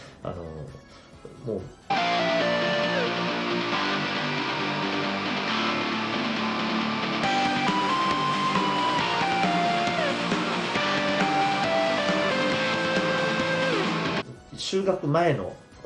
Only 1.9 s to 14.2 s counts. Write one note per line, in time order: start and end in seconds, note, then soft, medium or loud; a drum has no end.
1.90 10.73 D5 medium
1.90 10.73 D6 medium
1.96 2.36 A#1 medium
1.96 2.17 A#2 loud
1.96 2.17 F3 medium
1.96 2.17 A#3 loud
1.96 3.73 D4 loud
1.96 3.71 F4 medium
1.96 3.72 F4 medium
1.96 3.72 A#4 loud
1.96 2.17 F5 loud
1.96 3.71 A#5 medium
2.18 2.28 A#2 medium
2.18 2.28 F3 medium
2.18 2.39 E5 medium
2.29 2.39 A#2 medium
2.29 2.39 F3 loud
2.40 2.59 A#1 loud
2.40 2.60 A#2 medium
2.40 2.60 F3 loud
2.40 3.03 D5 medium
2.61 2.81 D2 medium
2.61 2.72 A#2 medium
2.61 2.72 F3 medium
2.73 2.82 A#2 medium
2.73 2.83 F3 medium
2.83 3.03 A#1 medium
2.83 3.03 A#2 medium
2.83 3.04 F3 loud
3.06 3.25 A#1 medium
3.06 3.16 A#2 medium
3.06 3.16 F3 medium
3.17 3.27 A#2 medium
3.17 3.27 F3 medium
3.28 3.48 A#1 medium
3.28 3.48 A#2 medium
3.28 3.48 F3 medium
3.51 3.70 A#1 loud
3.51 3.60 A#2 medium
3.51 3.60 F3 medium
3.61 3.71 A#2 medium
3.61 3.72 F3 medium
3.72 4.12 G1 medium
3.72 3.93 G2 medium
3.72 3.92 D3 loud
3.72 3.93 G3 loud
3.72 5.47 A#3 loud
3.72 7.24 D4 loud
3.72 5.46 G4 medium
3.72 5.48 G4 medium
3.72 5.46 A#5 medium
3.94 4.04 G2 medium
3.94 4.04 D3 medium
4.05 4.15 G2 medium
4.05 4.15 D3 medium
4.16 4.37 G1 medium
4.16 4.36 G2 medium
4.16 4.36 D3 medium
4.38 4.59 C2 medium
4.38 4.48 G2 medium
4.38 4.48 D3 medium
4.49 4.58 G2 medium
4.49 4.59 D3 medium
4.59 4.81 G1 medium
4.59 4.79 G2 medium
4.59 4.80 D3 medium
4.82 5.02 G1 medium
4.82 4.91 G2 medium
4.82 4.91 D3 medium
4.92 5.02 G2 medium
4.92 5.03 D3 loud
5.04 5.25 G1 medium
5.04 5.24 G2 medium
5.04 5.24 D3 medium
5.26 5.47 G1 loud
5.26 5.36 G2 medium
5.26 5.36 D3 medium
5.37 5.47 G2 medium
5.37 5.48 D3 medium
5.47 5.89 D1 medium
5.47 5.68 D2 loud
5.47 5.69 A2 loud
5.47 5.69 D3 loud
5.47 7.24 A3 medium
5.47 7.23 F4 medium
5.47 7.23 A5 medium
5.51 7.24 F4 loud
5.70 5.80 D2 medium
5.70 5.80 A2 medium
5.81 5.91 D2 medium
5.81 5.91 A2 loud
5.92 6.13 D1 medium
5.92 6.12 D2 medium
5.92 6.12 A2 medium
6.14 6.34 G1 medium
6.14 6.24 D2 medium
6.14 6.23 A2 medium
6.24 6.35 D2 medium
6.24 6.35 A2 medium
6.36 6.56 D1 medium
6.36 6.56 D2 medium
6.36 6.56 A2 loud
6.59 6.78 D1 medium
6.59 6.69 D2 medium
6.59 6.68 A2 medium
6.69 6.79 D2 medium
6.69 6.80 A2 medium
6.80 7.00 D1 medium
6.80 7.00 D2 medium
6.80 7.00 A2 medium
7.01 7.21 D1 medium
7.01 7.12 D2 medium
7.01 7.11 A2 medium
7.13 7.23 D2 medium
7.13 7.24 A2 medium
7.23 7.64 G1 loud
7.23 7.45 G2 loud
7.23 7.45 D3 loud
7.23 7.45 G3 loud
7.23 9.00 B3 medium
7.23 9.01 D4 loud
7.23 8.98 G4 medium
7.23 9.00 G4 loud
7.23 8.98 G5 medium
7.23 7.70 G5 loud
7.23 kick loud
7.23 crash loud
7.45 7.57 G2 medium
7.45 7.56 D3 medium
7.45 kick loud
7.45 open hi-hat medium
7.56 7.67 G2 medium
7.56 7.67 D3 medium
7.56 kick loud
7.67 7.88 G1 loud
7.67 7.88 G2 medium
7.67 7.88 D3 medium
7.67 7.89 B5 loud
7.67 snare loud
7.67 open hi-hat loud
7.89 8.09 C2 medium
7.89 8.00 G2 medium
7.89 8.00 D3 medium
7.89 8.52 C6 loud
7.89 open hi-hat medium
8.01 8.10 G2 medium
8.01 8.10 D3 medium
8.11 8.31 G1 medium
8.11 8.32 G2 medium
8.11 8.32 D3 medium
8.11 kick loud
8.11 open hi-hat medium
8.23 snare soft
8.32 8.53 G1 medium
8.32 8.44 G2 medium
8.32 8.44 D3 medium
8.32 open hi-hat medium
8.45 8.54 G2 medium
8.45 8.55 D3 medium
8.54 8.75 G1 medium
8.54 8.75 G2 medium
8.54 8.76 D3 medium
8.54 8.97 B5 loud
8.54 snare loud
8.54 open hi-hat medium
8.77 8.97 B1 loud
8.77 8.88 G2 medium
8.77 8.87 D3 medium
8.77 open hi-hat medium
8.88 8.99 G2 medium
8.88 9.00 D3 medium
8.98 9.39 A#1 medium
8.98 9.20 A#2 loud
8.98 9.20 F3 medium
8.98 9.21 A#3 loud
8.98 10.75 D4 loud
8.98 10.74 F4 medium
8.98 10.75 F4 medium
8.98 10.76 A#4 loud
8.98 12.48 A#5 medium
8.98 9.23 A#5 loud
8.98 kick loud
8.98 open hi-hat medium
9.21 9.33 A#2 medium
9.21 9.32 F3 medium
9.21 9.45 G5 medium
9.21 kick loud
9.21 open hi-hat medium
9.32 9.42 A#2 medium
9.32 9.42 F3 medium
9.32 kick medium
9.42 9.63 A#1 loud
9.42 9.63 A#2 medium
9.42 9.64 F3 medium
9.42 10.07 F5 medium
9.42 snare loud
9.42 open hi-hat medium
9.65 9.86 D2 medium
9.65 9.77 A#2 medium
9.65 9.76 F3 medium
9.65 open hi-hat medium
9.77 9.86 A#2 medium
9.77 9.86 F3 medium
9.87 10.07 A#1 medium
9.87 10.08 A#2 medium
9.87 10.08 F3 medium
9.87 kick loud
9.87 open hi-hat medium
10.09 10.30 A#1 medium
10.09 10.19 A#2 medium
10.09 10.18 F3 medium
10.09 open hi-hat medium
10.19 10.30 A#2 medium
10.19 10.30 F3 loud
10.31 10.52 A#1 medium
10.31 10.51 A#2 medium
10.31 10.51 F3 medium
10.31 snare loud
10.31 open hi-hat medium
10.53 10.74 A#1 loud
10.53 10.63 A#2 medium
10.53 10.63 F3 loud
10.53 open hi-hat medium
10.64 10.74 A#2 medium
10.64 10.75 F3 medium
10.74 11.16 G1 medium
10.74 10.96 G2 medium
10.74 10.96 D3 loud
10.74 10.97 G3 loud
10.74 12.51 A#3 medium
10.74 12.51 D4 loud
10.74 12.50 G4 medium
10.74 12.52 G4 loud
10.74 12.50 D5 medium
10.74 11.22 D5 loud
10.74 12.50 D6 medium
10.74 kick loud
10.74 crash loud
10.97 11.07 G2 medium
10.97 11.06 D3 medium
10.97 kick medium
10.97 open hi-hat medium
11.08 11.17 G2 medium
11.08 11.18 D3 medium
11.08 kick loud
11.19 11.40 G1 medium
11.19 11.39 G2 medium
11.19 11.39 D3 medium
11.19 11.61 G5 loud
11.19 snare loud
11.19 open hi-hat loud
11.41 11.62 C2 medium
11.41 11.52 G2 medium
11.41 11.51 D3 medium
11.41 open hi-hat medium
11.52 11.62 G2 medium
11.52 11.62 D3 medium
11.63 11.84 G1 medium
11.63 11.83 G2 medium
11.63 11.84 D3 loud
11.63 11.95 E5 loud
11.63 kick loud
11.63 open hi-hat medium
11.76 snare soft
11.86 12.06 G1 loud
11.86 11.97 G2 medium
11.86 11.96 D3 medium
11.86 open hi-hat medium
11.97 12.07 G2 medium
11.97 12.08 D3 medium
11.97 12.31 D5 medium
12.08 12.28 G1 medium
12.08 12.28 G2 medium
12.08 12.28 D3 medium
12.08 snare medium
12.08 open hi-hat medium
12.30 12.50 G1 loud
12.30 12.41 G2 medium
12.30 12.40 D3 medium
12.30 13.80 C5 medium
12.30 open hi-hat medium
12.42 12.51 G2 medium
12.42 12.52 D3 medium
12.52 12.92 A1 medium
12.52 12.73 A2 medium
12.52 12.73 E3 loud
12.52 12.73 A3 loud
12.52 14.22 C4 loud
12.52 14.22 E4 medium
12.52 14.22 E4 loud
12.52 14.22 A4 loud
12.52 14.22 C5 medium
12.52 14.22 A5 medium
12.52 14.22 C6 medium
12.52 kick loud
12.52 open hi-hat medium
12.74 12.84 A2 medium
12.74 12.84 E3 medium
12.74 kick loud
12.74 open hi-hat medium
12.85 12.94 A2 medium
12.85 12.95 E3 medium
12.85 kick medium
12.95 13.16 A1 medium
12.95 13.15 A2 medium
12.95 13.16 E3 medium
12.95 snare loud
12.95 open hi-hat medium
13.17 13.37 D2 medium
13.17 13.28 A2 medium
13.17 13.27 E3 medium
13.17 open hi-hat medium
13.29 13.39 A2 medium
13.29 13.39 E3 medium
13.40 13.60 A1 loud
13.40 13.60 A2 medium
13.40 13.60 E3 medium
13.40 kick loud
13.40 open hi-hat medium
13.62 13.82 A1 loud
13.62 13.71 A2 medium
13.62 13.71 E3 medium
13.62 open hi-hat medium
13.72 13.82 A2 medium
13.72 13.82 E3 loud
13.83 14.03 A1 medium
13.83 14.03 A2 medium
13.83 14.03 E3 loud
13.83 snare medium
14.05 14.22 C2 loud
14.05 14.16 A2 medium
14.05 14.15 E3 medium
14.05 mid tom medium
14.16 14.22 A2 medium
14.16 14.22 E3 medium
14.16 floor tom loud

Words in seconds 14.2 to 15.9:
う就学前の